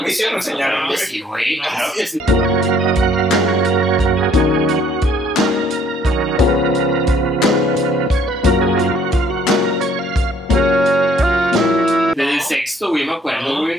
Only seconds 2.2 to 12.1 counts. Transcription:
Already playing: C#2 C#3 G#3 B3 C#4 F4 G#4 A#4
2.27 F#1 F#2 F#3 A#3 C#4 F4 F#4 A4 A#4, kick, closed hi-hat
2.37 A#4 D#5
2.45 C#5
2.61 F5, closed hi-hat
2.79 D#5
2.96 F#5, kick, closed hi-hat
3.13 F5
3.30 A#3 C#4 F4 F#4 G#4, snare, clap, closed hi-hat
3.48 C#5
3.65 A#4, closed hi-hat
3.82 C#5
3.99 A#4, kick, closed hi-hat
4.17 G#4
4.33 D#2 D#3 F#3 A#3 C#4 D#4 F#4 A#4, kick, closed hi-hat
4.69 F#4, closed hi-hat
5.02 G#4, kick, closed hi-hat
5.36 A#3 C#4 D#4 F#4 A#4, snare, clap, closed hi-hat
5.70 closed hi-hat
6.05 D#3 F#3 C#4, kick, closed hi-hat
6.38 C#2 C#3 F3 B3 C#4 F4 G#4 A#4, kick, closed hi-hat
6.47 B4
6.75 closed hi-hat
7.07 kick, closed hi-hat
7.41 B3 C#4 D#4 G#4 B4, snare, clap, closed hi-hat
7.48 F4
7.76 C#3 F3 B3, closed hi-hat
8.10 C#5, kick, closed hi-hat
8.28 B4
8.43 F#1 F#2 F#3 A#3 C#4 F4 F#4 A#4, kick, closed hi-hat
8.48 A#3
8.61 G#4
8.77 F4, closed hi-hat
8.95 F#4
9.12 F4, kick, closed hi-hat
9.30 F#4
9.46 A#3 C#4 F4 F#4 A#4, snare, clap, closed hi-hat
9.64 A#4
9.80 C#5, closed hi-hat
9.99 F5
10.16 kick, closed hi-hat
10.49 F#1 F#2 F#3 A#3 C#4 F4 F#4 G#4 A#4 F5, kick, closed hi-hat
10.54 C#4
10.58 A#4
10.86 closed hi-hat
11.18 kick, closed hi-hat
11.23 F4
11.52 A#1 A#2 F#3 A#3 C#4 E4 F#4 G#4, snare, closed hi-hat
11.57 E4
11.61 A#4
11.87 closed hi-hat

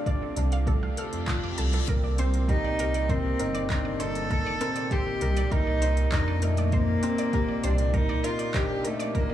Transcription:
Already playing: C3 A3 D4 F4 A4 D5
0.06 D5, kick, closed hi-hat
0.36 C2 A4 D5, closed hi-hat
0.52 F5, closed hi-hat
0.67 A3 A4, kick, closed hi-hat, reverse cymbal
0.83 F5
0.97 A4 F6, closed hi-hat
1.13 F2, closed hi-hat
1.27 F4 D6, kick, clap, closed hi-hat
1.43 D6
1.58 C2 A4 A5, closed hi-hat
1.73 A4, closed hi-hat
1.88 C2 A#3 A#4, kick, closed hi-hat
2.04 D5
2.15 A#2 C4, closed hi-hat
2.19 C5
2.34 closed hi-hat
2.48 D#4 G4 A#4, kick, closed hi-hat
2.64 D5
2.79 C2 G4 A#4, closed hi-hat
2.94 D#3 D5, closed hi-hat
3.09 A#3 C4 C5, kick, closed hi-hat
3.39 G1 D#4 A#4, closed hi-hat
3.54 D5, closed hi-hat
3.70 C4 A#4, kick, clap, closed hi-hat
3.85 D5
4.00 D#4 A4 C5, closed hi-hat
4.15 closed hi-hat
4.30 A#3 A#4, kick, closed hi-hat
4.46 D5
4.61 C4 A#4, closed hi-hat
4.76 D5, closed hi-hat
4.91 G4 C5, kick, closed hi-hat
5.21 C2 G4 A#4, closed hi-hat
5.37 D5, closed hi-hat
5.52 C2 A#3 D#4 A#4, kick, closed hi-hat
5.67 D5
5.82 D#4 C5, closed hi-hat
5.97 closed hi-hat
6.12 F2 D4 D#4 A#4, kick, clap, closed hi-hat
6.28 D5
6.42 A3 D#4 A#4, closed hi-hat
6.57 D5, closed hi-hat
6.72 A#3 C5, kick, closed hi-hat
7.03 C4 A#4, closed hi-hat
7.18 D5, closed hi-hat
7.33 G4 A#4, kick, closed hi-hat
7.49 D5
7.63 C2 D4 G4 C5, closed hi-hat
7.78 closed hi-hat
7.94 A#3 D#4 A#4, kick, closed hi-hat
8.09 D5
8.24 D#4 F4 A#4, closed hi-hat
8.39 D5, closed hi-hat
8.54 D4 G4 C5, kick, clap, closed hi-hat
8.84 A3 D#4 A#4, closed hi-hat
8.99 D5, closed hi-hat
9.15 A#3 A#4, kick, closed hi-hat
9.30 D5

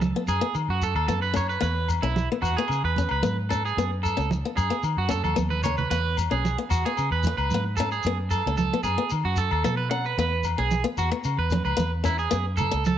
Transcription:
Already playing: C#2
0.01 muted clean electric guitar stroke, high conga, shekere
0.16 B3
0.28 F#2 G#4, muted conga, low agogo, shekere
0.41 B3
0.55 D#3, muted conga, low agogo, shekere
0.69 F#2 F#4
0.82 A4, shekere
0.95 D#2 A4, low agogo
1.08 F#2 B3 A4, high conga, shekere
1.22 B4
1.34 C#4 C#5, low agogo, shekere
1.49 B4, shekere
1.60 E2 B3 B4, muted conga, shekere
1.88 muted conga, low agogo, shekere
2.02 B1 C#4 E4
2.16 high conga, shekere
2.32 B3
2.42 E2 F#4, muted conga, low agogo, shekere
2.57 B3 G#4
2.68 C#3, muted conga, low agogo, shekere
2.84 E2 B4
2.96 C#4, high conga, shekere
3.09 C#2 B4, low agogo
3.23 G#2 B3, high conga, shekere
3.49 C#4 A4, low agogo, shekere
3.65 G#4, shekere
3.77 F#2 B3, muted conga, shekere
4.03 A4, muted conga, low agogo, shekere
4.17 C#2 C#4, shekere
4.31 high conga, shekere
4.45 B3
4.57 F#2 G#4, muted conga, low agogo, shekere
4.70 B3, shekere
4.83 D#3, muted conga, low agogo, shekere
4.97 F#2 F#4
5.09 C#4 A4, shekere
5.24 D#2 A4, high conga, low agogo, shekere
5.36 D#2 B3, high conga, shekere
5.50 B4, high conga
5.63 C#4 C#5, low conga, low agogo, shekere
5.77 B4, low conga, shekere
5.90 E2 B3 B4, shekere
6.17 muted conga, low agogo, shekere
6.31 B1 C#4 G#4
6.45 high conga, shekere
6.58 B3
6.70 E2 F#4, muted conga, low agogo, shekere
6.85 B3 G#4
6.97 C#3, muted conga, low agogo, shekere
7.11 E2 B4
7.23 C#4, high conga, shekere
7.37 C#2 B4, low agogo
7.51 G#2 B3, high conga, shekere
7.77 C#4 A4, low agogo, shekere
7.92 G#4, shekere
8.03 F#2 B3, muted conga, shekere
8.31 A4, muted conga, low agogo, shekere
8.46 C#2 C#4
8.57 A4, high conga, shekere
8.73 B3
8.83 F#2 G#4, muted conga, low agogo, shekere
8.98 B3
9.10 D#3, muted conga, low agogo, shekere
9.25 F#2 F#4
9.36 A4, shekere
9.51 D#2 A4, low agogo
9.64 B2 B3 A4, high conga, shekere
9.77 B4
9.91 C#4 F#5, low agogo
10.05 B4, shekere
10.18 E2 B3 B4, muted conga, shekere
10.44 muted conga, low agogo, shekere
10.58 B1 C#4 G#4
10.71 high conga, shekere
10.84 B3
10.98 E2 F#4, muted conga, low agogo, shekere
11.11 B3, muted clean electric guitar stroke
11.24 C#3, muted conga, low agogo, shekere
11.38 E2 B4
11.50 C#4, high conga, shekere
11.65 C#2 B4, low agogo
11.77 E2 B3, high conga, shekere
12.04 C#4 E4, low agogo, shekere
12.18 G#4, shekere
12.31 F#2 B3, muted conga, shekere
12.57 A4, muted conga, low conga, low agogo, shekere
12.71 C#2, muted steel-string acoustic guitar stroke, shekere
12.85 A4, high conga, shekere

